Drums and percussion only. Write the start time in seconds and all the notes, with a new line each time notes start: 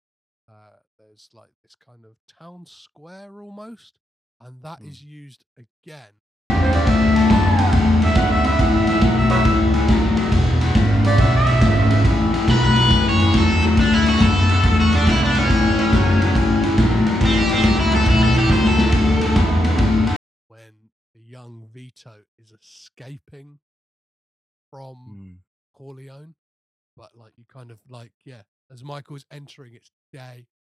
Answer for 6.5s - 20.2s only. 6.73 snare, ride
6.87 kick, snare, ride
7.16 snare, ride
7.30 kick, snare, ride
7.59 snare, ride
7.73 kick, snare, ride
8.02 snare, ride
8.15 kick, snare, ride
8.44 snare, ride
8.59 kick, snare, ride
8.87 snare, ride
9.01 kick, snare, ride
9.30 snare, ride
9.45 kick, snare, ride
9.74 snare, ride
9.88 kick, snare, ride
10.17 snare, ride
10.32 kick, snare, ride
10.61 snare, ride
10.75 kick, snare, ride
11.04 snare, ride
11.18 kick, snare, ride
11.47 snare, ride
11.61 kick, snare, ride
11.91 snare, ride
12.05 kick, snare, ride
12.34 snare, ride
12.48 kick, snare, ride
12.76 snare, ride
12.90 kick, snare, ride
13.20 snare, ride
13.34 kick, snare, ride
13.62 snare, ride
13.77 kick, snare, ride
14.06 snare, ride
14.20 kick, snare, ride
14.49 snare, ride
14.64 kick, snare, ride
14.92 snare, ride
15.07 kick, snare, ride
15.35 snare, ride
15.50 kick, snare, ride
15.79 snare, ride
15.93 kick, snare, ride
16.22 snare, ride
16.35 kick, snare, ride
16.63 snare, ride
16.78 kick, snare, ride
17.06 snare, ride
17.21 kick, snare, ride
17.49 snare, ride
17.64 kick, snare, ride
17.92 snare, ride
18.06 kick, snare, ride
18.35 snare, ride
18.50 kick, snare
18.64 snare
18.78 snare
18.92 kick, snare, ride
19.21 snare, ride
19.36 kick, snare, ride
19.64 snare, ride
19.78 kick, snare, ride
20.07 snare, ride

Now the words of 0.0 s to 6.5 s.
uh, there's like this kind of town square almost, and that is used again